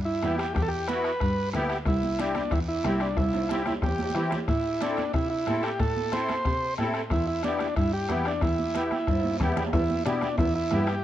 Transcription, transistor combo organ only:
0, 0, Header, 1, 2, 480
1, 0, Start_track
1, 0, Key_signature, 1, "minor"
1, 0, Tempo, 327690
1, 814, Time_signature, 4, 2, 24, 8
1, 16164, End_track
2, 0, Start_track
2, 0, Title_t, "Transistor combo organ"
2, 0, Program_c, 0, 18
2, 75, Note_on_c, 0, 64, 79
2, 531, Note_off_c, 0, 64, 0
2, 561, Note_on_c, 0, 67, 78
2, 778, Note_off_c, 0, 67, 0
2, 796, Note_on_c, 0, 67, 79
2, 912, Note_off_c, 0, 67, 0
2, 914, Note_on_c, 0, 69, 69
2, 1000, Note_on_c, 0, 67, 103
2, 1019, Note_off_c, 0, 69, 0
2, 1288, Note_on_c, 0, 71, 83
2, 1292, Note_off_c, 0, 67, 0
2, 2191, Note_off_c, 0, 71, 0
2, 2750, Note_on_c, 0, 64, 76
2, 3223, Note_on_c, 0, 62, 65
2, 3235, Note_off_c, 0, 64, 0
2, 3693, Note_on_c, 0, 64, 74
2, 3711, Note_off_c, 0, 62, 0
2, 3801, Note_off_c, 0, 64, 0
2, 3933, Note_on_c, 0, 64, 74
2, 4415, Note_on_c, 0, 62, 64
2, 4426, Note_off_c, 0, 64, 0
2, 4636, Note_off_c, 0, 62, 0
2, 4638, Note_on_c, 0, 64, 75
2, 5314, Note_off_c, 0, 64, 0
2, 5379, Note_on_c, 0, 64, 73
2, 5485, Note_off_c, 0, 64, 0
2, 5615, Note_on_c, 0, 67, 79
2, 6283, Note_off_c, 0, 67, 0
2, 6564, Note_on_c, 0, 64, 80
2, 7059, Note_on_c, 0, 62, 73
2, 7063, Note_off_c, 0, 64, 0
2, 7502, Note_off_c, 0, 62, 0
2, 7528, Note_on_c, 0, 64, 73
2, 7741, Note_off_c, 0, 64, 0
2, 7759, Note_on_c, 0, 64, 81
2, 8246, Note_on_c, 0, 67, 71
2, 8260, Note_off_c, 0, 64, 0
2, 8487, Note_on_c, 0, 69, 88
2, 8497, Note_off_c, 0, 67, 0
2, 8972, Note_on_c, 0, 72, 78
2, 8985, Note_off_c, 0, 69, 0
2, 9875, Note_off_c, 0, 72, 0
2, 10431, Note_on_c, 0, 64, 78
2, 10639, Note_off_c, 0, 64, 0
2, 10656, Note_on_c, 0, 64, 73
2, 10879, Note_off_c, 0, 64, 0
2, 10905, Note_on_c, 0, 62, 73
2, 11347, Note_off_c, 0, 62, 0
2, 11380, Note_on_c, 0, 64, 73
2, 11601, Note_off_c, 0, 64, 0
2, 11622, Note_on_c, 0, 67, 84
2, 12111, Note_on_c, 0, 62, 73
2, 12113, Note_off_c, 0, 67, 0
2, 12327, Note_off_c, 0, 62, 0
2, 12347, Note_on_c, 0, 64, 76
2, 13724, Note_off_c, 0, 64, 0
2, 14253, Note_on_c, 0, 64, 83
2, 14701, Note_off_c, 0, 64, 0
2, 14728, Note_on_c, 0, 62, 70
2, 15179, Note_off_c, 0, 62, 0
2, 15220, Note_on_c, 0, 64, 77
2, 15440, Note_off_c, 0, 64, 0
2, 15457, Note_on_c, 0, 64, 83
2, 15940, Note_on_c, 0, 67, 83
2, 15951, Note_off_c, 0, 64, 0
2, 16155, Note_off_c, 0, 67, 0
2, 16164, End_track
0, 0, End_of_file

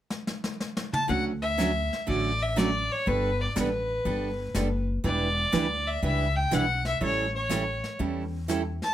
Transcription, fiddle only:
0, 0, Header, 1, 2, 480
1, 0, Start_track
1, 0, Key_signature, 2, "major"
1, 0, Tempo, 493827
1, 1059, Time_signature, 4, 2, 24, 8
1, 8686, End_track
2, 0, Start_track
2, 0, Title_t, "Fiddle"
2, 0, Program_c, 0, 110
2, 906, Note_on_c, 0, 81, 95
2, 1052, Note_off_c, 0, 81, 0
2, 1058, Note_on_c, 0, 78, 92
2, 1203, Note_off_c, 0, 78, 0
2, 1380, Note_on_c, 0, 76, 95
2, 1981, Note_off_c, 0, 76, 0
2, 2027, Note_on_c, 0, 74, 93
2, 2352, Note_on_c, 0, 76, 85
2, 2367, Note_off_c, 0, 74, 0
2, 2506, Note_on_c, 0, 74, 89
2, 2520, Note_off_c, 0, 76, 0
2, 2836, Note_on_c, 0, 73, 85
2, 2850, Note_off_c, 0, 74, 0
2, 2989, Note_on_c, 0, 71, 97
2, 3004, Note_off_c, 0, 73, 0
2, 3315, Note_on_c, 0, 74, 80
2, 3330, Note_off_c, 0, 71, 0
2, 3468, Note_off_c, 0, 74, 0
2, 3485, Note_on_c, 0, 71, 78
2, 4714, Note_off_c, 0, 71, 0
2, 4905, Note_on_c, 0, 74, 99
2, 5705, Note_on_c, 0, 76, 85
2, 5720, Note_off_c, 0, 74, 0
2, 5862, Note_off_c, 0, 76, 0
2, 5866, Note_on_c, 0, 76, 93
2, 6184, Note_on_c, 0, 79, 90
2, 6199, Note_off_c, 0, 76, 0
2, 6355, Note_on_c, 0, 78, 96
2, 6369, Note_off_c, 0, 79, 0
2, 6667, Note_off_c, 0, 78, 0
2, 6675, Note_on_c, 0, 76, 91
2, 6815, Note_off_c, 0, 76, 0
2, 6829, Note_on_c, 0, 73, 88
2, 7122, Note_off_c, 0, 73, 0
2, 7148, Note_on_c, 0, 73, 75
2, 7744, Note_off_c, 0, 73, 0
2, 8588, Note_on_c, 0, 81, 95
2, 8686, Note_off_c, 0, 81, 0
2, 8686, End_track
0, 0, End_of_file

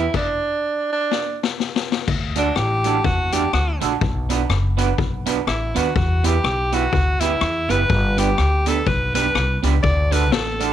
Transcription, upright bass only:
0, 0, Header, 1, 2, 480
1, 0, Start_track
1, 0, Key_signature, 2, "major"
1, 0, Tempo, 485044
1, 134, Time_signature, 4, 2, 24, 8
1, 10611, End_track
2, 0, Start_track
2, 0, Title_t, "Upright bass"
2, 0, Program_c, 0, 32
2, 2057, Note_on_c, 0, 38, 94
2, 2464, Note_off_c, 0, 38, 0
2, 2539, Note_on_c, 0, 33, 98
2, 2946, Note_off_c, 0, 33, 0
2, 3015, Note_on_c, 0, 40, 107
2, 3423, Note_off_c, 0, 40, 0
2, 3494, Note_on_c, 0, 38, 98
2, 3734, Note_off_c, 0, 38, 0
2, 3777, Note_on_c, 0, 34, 88
2, 3946, Note_off_c, 0, 34, 0
2, 3972, Note_on_c, 0, 35, 103
2, 4382, Note_off_c, 0, 35, 0
2, 4449, Note_on_c, 0, 30, 98
2, 4860, Note_off_c, 0, 30, 0
2, 4934, Note_on_c, 0, 35, 96
2, 5343, Note_off_c, 0, 35, 0
2, 5414, Note_on_c, 0, 33, 93
2, 5653, Note_off_c, 0, 33, 0
2, 5697, Note_on_c, 0, 39, 96
2, 5866, Note_off_c, 0, 39, 0
2, 5899, Note_on_c, 0, 40, 104
2, 6306, Note_off_c, 0, 40, 0
2, 6372, Note_on_c, 0, 35, 94
2, 6782, Note_off_c, 0, 35, 0
2, 6857, Note_on_c, 0, 38, 106
2, 7265, Note_off_c, 0, 38, 0
2, 7334, Note_on_c, 0, 40, 103
2, 7574, Note_off_c, 0, 40, 0
2, 7608, Note_on_c, 0, 30, 96
2, 7781, Note_off_c, 0, 30, 0
2, 7815, Note_on_c, 0, 31, 102
2, 8223, Note_off_c, 0, 31, 0
2, 8298, Note_on_c, 0, 38, 99
2, 8705, Note_off_c, 0, 38, 0
2, 8778, Note_on_c, 0, 35, 112
2, 9185, Note_off_c, 0, 35, 0
2, 9253, Note_on_c, 0, 36, 92
2, 9493, Note_off_c, 0, 36, 0
2, 9531, Note_on_c, 0, 37, 90
2, 9703, Note_off_c, 0, 37, 0
2, 9734, Note_on_c, 0, 38, 99
2, 10200, Note_off_c, 0, 38, 0
2, 10200, Note_on_c, 0, 33, 105
2, 10611, Note_off_c, 0, 33, 0
2, 10611, End_track
0, 0, End_of_file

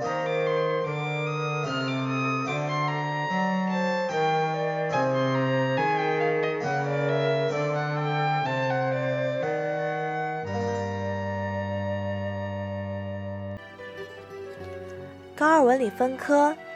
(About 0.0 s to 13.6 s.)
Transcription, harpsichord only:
0, 0, Header, 1, 2, 480
1, 0, Start_track
1, 0, Key_signature, -2, "minor"
1, 0, Tempo, 814111
1, 32, Time_signature, 3, 2, 24, 8
1, 2912, Tempo, 862069
1, 4352, Tempo, 923077
1, 4832, Tempo, 977199
1, 5312, Tempo, 1048951
1, 7209, End_track
2, 0, Start_track
2, 0, Title_t, "Harpsichord"
2, 0, Program_c, 0, 6
2, 4, Note_on_c, 0, 58, 56
2, 15, Note_on_c, 0, 67, 58
2, 23, Note_on_c, 0, 75, 56
2, 31, Note_on_c, 0, 51, 63
2, 480, Note_off_c, 0, 58, 0
2, 484, Note_off_c, 0, 51, 0
2, 508, Note_on_c, 0, 50, 62
2, 955, Note_off_c, 0, 67, 0
2, 959, Note_off_c, 0, 75, 0
2, 961, Note_on_c, 0, 57, 66
2, 963, Note_off_c, 0, 50, 0
2, 969, Note_on_c, 0, 67, 64
2, 978, Note_on_c, 0, 75, 66
2, 988, Note_on_c, 0, 48, 73
2, 1435, Note_off_c, 0, 57, 0
2, 1442, Note_on_c, 0, 57, 56
2, 1444, Note_off_c, 0, 67, 0
2, 1445, Note_off_c, 0, 48, 0
2, 1449, Note_off_c, 0, 75, 0
2, 1452, Note_on_c, 0, 66, 57
2, 1460, Note_on_c, 0, 72, 61
2, 1468, Note_on_c, 0, 50, 62
2, 1924, Note_off_c, 0, 50, 0
2, 1948, Note_on_c, 0, 54, 68
2, 2393, Note_off_c, 0, 57, 0
2, 2398, Note_off_c, 0, 66, 0
2, 2402, Note_off_c, 0, 72, 0
2, 2406, Note_off_c, 0, 54, 0
2, 2410, Note_on_c, 0, 67, 70
2, 2418, Note_on_c, 0, 70, 72
2, 2428, Note_on_c, 0, 51, 81
2, 2886, Note_on_c, 0, 60, 60
2, 2887, Note_off_c, 0, 67, 0
2, 2888, Note_off_c, 0, 51, 0
2, 2891, Note_off_c, 0, 70, 0
2, 2893, Note_on_c, 0, 63, 64
2, 2903, Note_on_c, 0, 68, 62
2, 2911, Note_on_c, 0, 48, 65
2, 3356, Note_off_c, 0, 48, 0
2, 3382, Note_on_c, 0, 51, 72
2, 3826, Note_off_c, 0, 60, 0
2, 3829, Note_off_c, 0, 63, 0
2, 3834, Note_off_c, 0, 68, 0
2, 3839, Note_on_c, 0, 58, 68
2, 3840, Note_off_c, 0, 51, 0
2, 3847, Note_on_c, 0, 61, 75
2, 3856, Note_on_c, 0, 67, 68
2, 3864, Note_on_c, 0, 49, 77
2, 4327, Note_off_c, 0, 58, 0
2, 4327, Note_on_c, 0, 57, 59
2, 4331, Note_off_c, 0, 61, 0
2, 4332, Note_off_c, 0, 49, 0
2, 4336, Note_off_c, 0, 67, 0
2, 4337, Note_on_c, 0, 60, 64
2, 4345, Note_on_c, 0, 69, 62
2, 4353, Note_on_c, 0, 50, 73
2, 4812, Note_off_c, 0, 50, 0
2, 4834, Note_on_c, 0, 48, 66
2, 5281, Note_off_c, 0, 57, 0
2, 5293, Note_off_c, 0, 48, 0
2, 5313, Note_on_c, 0, 51, 66
2, 5765, Note_off_c, 0, 60, 0
2, 5768, Note_off_c, 0, 69, 0
2, 5772, Note_off_c, 0, 51, 0
2, 5789, Note_on_c, 0, 55, 63
2, 5821, Note_on_c, 0, 58, 60
2, 5853, Note_on_c, 0, 62, 60
2, 5885, Note_on_c, 0, 67, 62
2, 5917, Note_on_c, 0, 74, 64
2, 7209, Note_off_c, 0, 55, 0
2, 7209, Note_off_c, 0, 58, 0
2, 7209, Note_off_c, 0, 62, 0
2, 7209, Note_off_c, 0, 67, 0
2, 7209, Note_off_c, 0, 74, 0
2, 7209, End_track
0, 0, End_of_file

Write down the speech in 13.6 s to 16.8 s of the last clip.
高二文理分科。